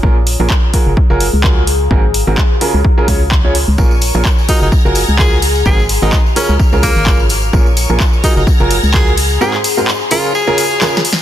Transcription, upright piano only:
X:1
M:4/4
L:1/16
Q:"Swing 16ths" 1/4=128
K:Gblyd
V:1 name="Upright piano"
[B,,DFAB] z2 [B,,DFAB] z2 [G,FGAB] z2 [G,FGAB] z2 [G,FGAB] z3 | [A,,CGAB] z2 [A,,CGAB] z2 [D,DFAB] z2 [D,DFAB] [D,DFAd] z2 [D,DFAd] z2 | [B,,DFAB] z2 [B,,DFAB] z2 [G,FGAB] z2 [G,FGAB] z2 [G,FGAB] z3 | [A,,CGAB] z2 [A,,CGAB] z2 [D,DFAB] z2 [D,DFAB] z2 [D,DFAB] z3 |
[B,,DFAB] z2 [B,,DFAB] z2 [G,FGAB] z2 [G,FGAB] z2 [G,FGAB] z3 | [A,,CGAB] z2 [A,,CGAB] z2 [D,DFAB] z2 [D,DFAB] z2 [D,DFAB] z3 |]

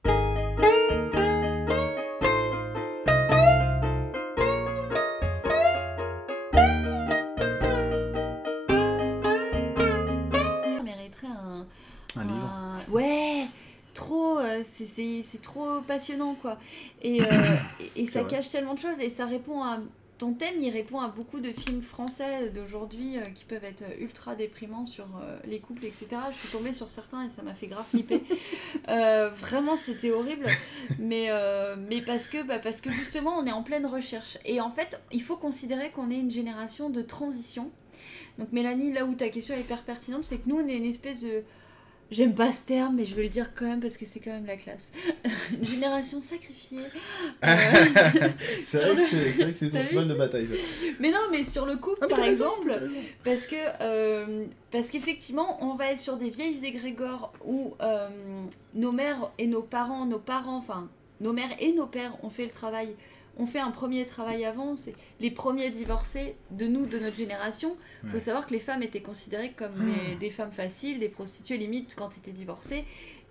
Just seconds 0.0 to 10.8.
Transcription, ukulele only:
X:1
M:4/4
L:1/8
Q:"Swing" 1/4=111
K:Ab
V:1 name="Ukulele"
[EABe] [EAe] [EABe] [EAe] [EABe] [EAe] [EABe] [EAe] | [EF=Ac] [EFc] [EFAc] [EFc] [EFAc] [EFc] [EFAc] [EFc] | [FABd] [FAd] [FABd] [FAd] [FABd] [FAd] [FABd] [FAd] | [EGBe] [EBe] [EGBe] [EBe] [EGBe] [EBe] [EGBe] [EBe] |
[CAce] [CAe] [CAce] [CAe] [CAce] [CAe] [CAce] [CAe] |]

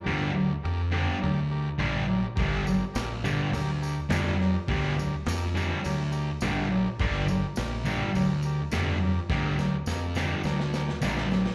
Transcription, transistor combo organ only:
X:1
M:4/4
L:1/8
Q:1/4=104
K:Gm
V:1 name="Transistor combo organ"
[GBd] [GBd] [GBd] [GBd] [GBd] [GBd] [GBd] [GBd] | [GBd] [GBd] [GBd] [GBd] [GBd] [GBd] [GBd] [GBd] | [GBd] [GBd] [GBd] [GBd] [GBd] [GBd] [GBd] [GBd] | [GBd] [GBd] [GBd] [GBd] [GBd] [GBd] [GBd] [GBd] |
[GBd] [GBd] [GBd] [GBd] [GBd] [GBd] [GBd] [GBd] |]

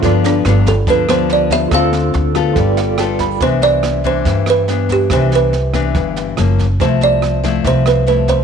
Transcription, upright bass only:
X:1
M:4/4
L:1/8
Q:1/4=142
K:C
V:1 name="Upright bass" clef=bass
G,,,2 G,,,2 D,,4 | D,,2 D,,2 G,,,4 | C,,4 G,,4 | C,,4 G,,,2 ^F,,,2 |
C,,4 C,,4 |]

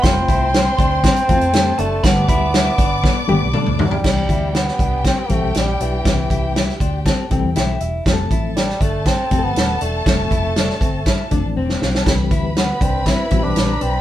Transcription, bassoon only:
X:1
M:4/4
L:1/16
Q:1/4=120
K:C
V:1 name="Bassoon"
C6 C8 A,2 | B,2 B,8 z4 G,2- | G,4 B,4 C A,3 G,2 E,2- | E,6 z8 z2 |
z4 G,2 A,2 C3 B,3 A,2- | A,8- A,2 z6 | z4 B,2 C2 E3 D3 C2 |]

